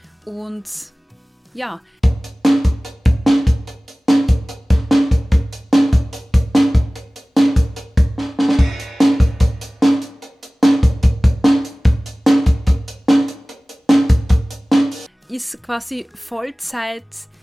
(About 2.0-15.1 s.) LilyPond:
\new DrumStaff \with { instrumentName = "Drums" } \drummode { \time 4/4 \tempo 4 = 147 <hh bd>8 hh8 <hh sn>8 <hh bd>8 hh8 <hh bd>8 <hh sn>8 <hh bd>8 | hh8 hh8 <hh sn>8 <hh bd>8 hh8 <hh bd sn>8 <hh sn>8 <hh bd>8 | <hh bd>8 hh8 <hh sn>8 <hh bd>8 hh8 <hh bd>8 <hh sn>8 <hh bd>8 | hh8 hh8 <hh sn>8 <hh bd>8 hh8 <hh bd>8 sn8 sn16 sn16 |
<cymc bd>8 hh8 <hh sn>8 <hh bd>8 <hh bd>8 hh8 <hh sn>8 hh8 | hh8 hh8 <hh sn>8 <hh bd>8 <hh bd>8 <hh bd>8 <hh sn>8 hh8 | <hh bd>8 hh8 <hh sn>8 <hh bd>8 <hh bd>8 hh8 <hh sn>8 hh8 | hh8 hh8 <hh sn>8 <hh bd>8 <hh bd>8 hh8 <hh sn>8 hho8 | }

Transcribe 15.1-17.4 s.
ist quasi Vollzeit